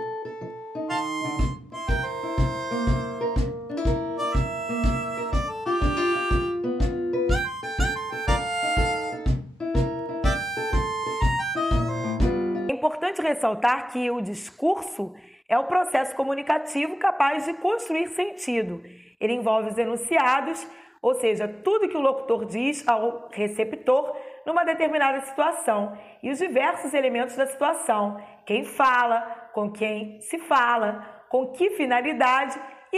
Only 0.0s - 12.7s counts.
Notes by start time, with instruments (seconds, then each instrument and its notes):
Already playing: steel-string acoustic guitar F3 A4
0.25 steel-string acoustic guitar A4
0.41 steel-string acoustic guitar F3
0.75 steel-string acoustic guitar D#4
0.90 steel-string acoustic guitar D#3, harmonica F5 A5 C6
1.24 steel-string acoustic guitar D3
1.39 steel-string acoustic guitar C3, kick
1.72 steel-string acoustic guitar E4, harmonica C6
1.88 steel-string acoustic guitar C3 A#4, harmonica G5, kick
2.05 harmonica C5
2.23 steel-string acoustic guitar E4
2.37 steel-string acoustic guitar C3, kick
2.71 steel-string acoustic guitar A#3
2.87 steel-string acoustic guitar C3 E4, kick
3.21 steel-string acoustic guitar A#4
3.36 steel-string acoustic guitar C3, kick
3.69 steel-string acoustic guitar D4
3.77 steel-string acoustic guitar E4
3.85 steel-string acoustic guitar C3 A#4, kick
4.18 steel-string acoustic guitar E4, harmonica D5
4.34 steel-string acoustic guitar C3, harmonica E5, kick
4.69 steel-string acoustic guitar A#3
4.84 steel-string acoustic guitar C3 E4, kick
5.17 steel-string acoustic guitar A#4
5.32 steel-string acoustic guitar G2, harmonica D5, kick
5.49 harmonica A4
5.66 steel-string acoustic guitar F4, harmonica G4
5.81 steel-string acoustic guitar G2 D4, kick
5.97 steel-string acoustic guitar F4
6.15 steel-string acoustic guitar F4
6.30 steel-string acoustic guitar G2, kick
6.64 steel-string acoustic guitar B3
6.80 steel-string acoustic guitar G2 F4, kick
7.13 steel-string acoustic guitar B4
7.29 steel-string acoustic guitar F3, harmonica G5, kick
7.47 harmonica C6
7.63 steel-string acoustic guitar A4, harmonica G5
7.79 steel-string acoustic guitar F3 A4, harmonica G5, kick
7.96 harmonica C6
8.12 steel-string acoustic guitar A4, harmonica G5
8.28 steel-string acoustic guitar F3, harmonica A#4 D5 F5, kick
8.63 steel-string acoustic guitar D#4
8.77 steel-string acoustic guitar F3 A4, kick
9.12 steel-string acoustic guitar A4
9.26 steel-string acoustic guitar C3, kick
9.60 steel-string acoustic guitar E4
9.74 steel-string acoustic guitar C3 A#4, kick
10.09 steel-string acoustic guitar E4
10.24 steel-string acoustic guitar F3, harmonica D5 E5 G5, kick
10.57 steel-string acoustic guitar A4
10.72 steel-string acoustic guitar F3 A4, harmonica C6, kick
11.06 steel-string acoustic guitar A4
11.21 steel-string acoustic guitar C3, harmonica A#5, kick
11.40 harmonica G5
11.55 steel-string acoustic guitar E4, harmonica D#5
11.71 steel-string acoustic guitar A#2, kick
11.89 harmonica C5
12.04 steel-string acoustic guitar A2
12.20 steel-string acoustic guitar G2 G3 B3 F4 B4, kick
12.55 steel-string acoustic guitar F4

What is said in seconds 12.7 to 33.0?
importante ressaltar que o discurso é o processo comunicativo capaz de construir sentido. Ele envolve os enunciados, ou seja, tudo que o locutor diz ao receptor numa determinada situação e os diversos elementos da situação: quem fala, com quem se fala, com que finalidade e